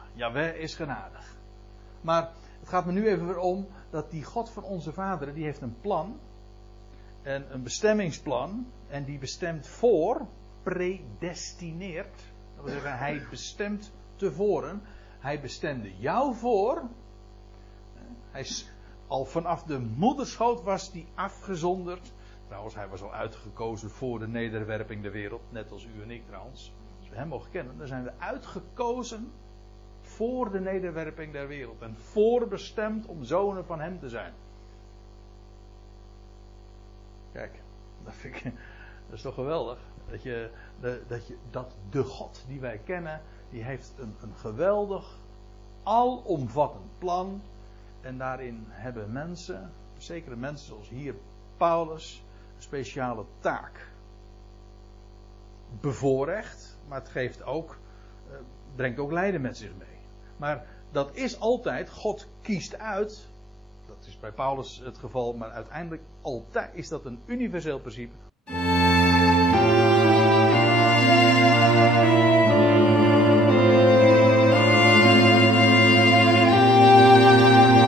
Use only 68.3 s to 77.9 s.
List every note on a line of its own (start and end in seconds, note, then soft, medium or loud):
68.51 69.49 F2 soft
68.51 69.55 C4 soft
68.51 69.55 A4 medium
68.51 69.55 A5 medium
69.53 70.55 A2 soft
69.53 70.06 F4 soft
69.53 70.54 G4 soft
69.53 70.55 G5 medium
70.04 70.54 E4 soft
70.52 72.51 A#2 soft
70.52 71.03 D4 soft
70.52 72.05 F4 medium
70.52 72.02 F5 medium
71.02 71.54 C4 soft
71.52 72.04 D4 soft
72.03 72.50 E4 soft
72.03 72.49 E4 medium
72.03 72.52 E5 soft
72.50 76.52 A2 soft
72.50 73.52 D4 medium
72.50 72.98 F4 soft
72.50 73.51 D5 medium
72.99 73.47 F4 soft
73.48 74.54 C4 soft
73.48 73.99 F4 soft
73.48 74.53 C5 medium
74.01 74.56 E4 soft
74.52 75.06 D4 soft
74.52 75.53 F4 medium
74.52 75.52 F5 medium
75.04 75.53 C4 soft
75.53 77.87 C4 soft
75.53 76.53 F4 medium
75.53 76.48 F5 medium
76.48 77.87 A#2 medium
76.48 77.87 G4 medium
76.48 77.87 G5 medium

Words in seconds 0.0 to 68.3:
Jawel is genadig. Maar het gaat me nu even weer om dat die God van onze vaderen, die heeft een plan. En een bestemmingsplan. En die bestemt voor, predestineert. Dat wil zeggen, hij bestemt tevoren. Hij bestemde jou voor. Hij is, al vanaf de moederschoot was die afgezonderd. Trouwens, hij was al uitgekozen voor de nederwerping der wereld. Net als u en ik trouwens. Als we hem mogen kennen, dan zijn we uitgekozen voor de nederwerping der wereld en voorbestemd om zonen van Hem te zijn. Kijk, dat, vind ik, dat is toch geweldig. Dat, je, dat, de God die wij kennen, die heeft een, een geweldig, alomvattend plan. En daarin hebben mensen, zekere mensen zoals hier Paulus, een speciale taak. Bevoorrecht, maar het geeft ook, eh, brengt ook lijden met zich mee. Maar dat is altijd, God kiest uit. Dat is bij Paulus het geval, maar uiteindelijk altijd is dat een universeel principe.